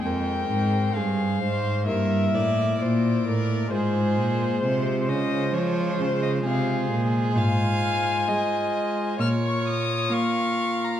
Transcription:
X:1
M:4/4
L:1/16
Q:1/4=65
K:Fm
V:1 name="Violin"
g4 f4 =e4 =d4 | c6 e2 d2 c e f2 z2 | a8 f' d' e'2 d'3 b |]
V:2 name="Violin"
B4 A2 c2 B2 =d2 c2 B2 | A4 c2 c6 A4 | f4 e4 d4 f4 |]
V:3 name="Pipe organ"
[A,Cc]8 [B,=EB]8 | [A,Fc]16 | [A,Fc]8 [FB]8 |]
V:4 name="Pipe organ" clef=bass
F,,2 A,,2 G,,2 A,,2 G,,2 =A,,2 B,,2 A,,2 | A,,2 B,,2 C,2 D,2 F,2 D,2 C,2 B,,2 | A,,4 A,4 B,,4 B,4 |]
V:5 name="Cello" clef=bass
F,,2 A,,2 G,,2 A,,2 G,,2 =A,,2 B,,2 A,,2 | A,,2 B,,2 C,2 D,2 F,2 D,2 C,2 B,,2 | A,,4 A,4 B,,4 B,4 |]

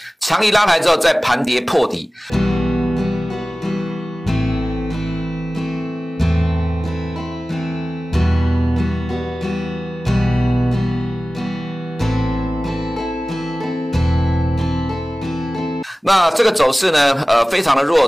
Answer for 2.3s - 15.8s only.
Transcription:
X:1
M:3/4
L:1/8
Q:1/4=93
K:Em
V:1 name="Steel-string acoustic guitar"
[E,,B,,E,G,B,F]2 [E,G,B,F] [E,G,B,F] [E,G,B,F]2 | [A,,E,A,CE]2 [E,A,CE]2 [E,A,CE]2 | [A,,E,A,CE]2 [E,A,CE] [A,CE] [E,A,CE]2 | [E,,B,,E,G,B,F]2 [E,G,B,F] [E,G,B,F] [E,G,B,F]2 |
[E,,B,,E,G,B,F]2 [E,G,B,F]2 [E,G,B,F]2 | [A,,E,CEA]2 [E,CEA] [CEA] [E,CEA] [CEA] | [A,,E,CEA]2 [E,CEA] [CEA] [E,CEA] [CEA] |]
V:2 name="Fingered electric bass" clef=bass
B,,,6 | A,,,6 | E,,6 | E,,6 |
B,,,6 | A,,,6 | E,,,6 |]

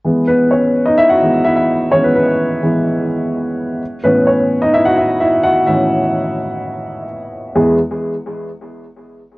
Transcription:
X:1
M:4/4
L:1/16
Q:1/4=128
K:E
V:1 name="Upright piano"
z2 [B,B]2 [Cc]3 [Dd] [Ee] [Ff]3 [Ee] [Ee]3 | [Cc] [B,B] [B,B]8 z6 | z2 [B,B]2 [Cc]3 [Dd] [Ee] [Ff] [Ee]2 [Ee]2 [Ff]2 | [Ee]12 z4 |
[G,B,EG]2 z12 z2 |]
V:2 name="Upright piano" clef=bass
[E,G,B,]6 z4 [E,G,B,]2 z4 | [E,G,B,]6 [E,G,B,]2 z8 | z2 [A,,E,C]12- [A,,E,C]2 | [A,,E,C]2 z12 z2 |
E,,2 z12 z2 |]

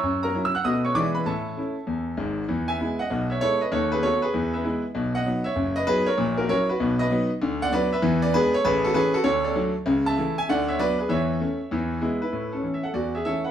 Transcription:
X:1
M:4/4
L:1/16
Q:"Swing" 1/4=195
K:A
V:1 name="Grand piano"
[c_bc']2 [^A^a]3 e' [ff']2 [^d^d']2 [cc']2 [=d=d']2 [=B=b]2 | [Aea]12- [Aea]2 z2 | [K:E] z2 [eg]4 [df]4 [ce]2 [Ac]2 [Bd]2 | [Ac]2 [GB]2 [Ac]2 [GB]4 [Be]4 z2 |
z2 [df]4 [ce]4 [Bd]2 [GB]2 [^Ac]2- | [^Ac]2 [FA]2 [Ac]2 [FB]4 [Bd]4 z2 | [K:A] z2 [df]2 [Bd]2 [Be]4 [Bd]2 [GB]2 [Ac]2 | [GB]2 [FA]2 [GB]2 [FA]2 [Ac]2 [Ad]4 z2 |
z2 [ea]4 [eg]2 [df]2 [ce]2 [Bd]2 [GB]2 | [ce]12 z2 [EB]2- | [EB]2 [CA]3 e [Af]2 [Fd]2 [Ge]2 [Ae]2 [Bf]2 |]
V:2 name="Grand piano" clef=bass
F,,4 [F,CE]4 [B,,A,B,F]4 [E,G,B,E]4 | A,,4 [A,CE]4 E,,4 [G,,,G,,]4 | [K:E] [E,,E,]4 [G,B,E]4 [B,,,B,,]4 [G,B,E]4 | [D,,D,]4 [A,B,F]4 [E,,E,]4 [G,B,E]4 |
[B,,,B,,]4 [F,B,D]4 [F,,,F,,]4 [F,B,D]4 | [^A,,,^A,,]4 [F,CE]4 [B,,,B,,]4 [F,B,D]4 | [K:A] [D,,D,]4 [F,B,D]4 [E,,E,]4 [G,B,D]4 | [A,,,A,,]4 [E,A,C]4 [D,,D,]4 [F,A,D]4 |
[C,,C,]4 [E,A,E]4 [D,,D,]4 [F,B,D]4 | [E,,E,]4 [A,C]4 [E,,E,]4 [G,B,E]4 | A,,4 [E,A,C]4 E,,4 [E,A,C]4 |]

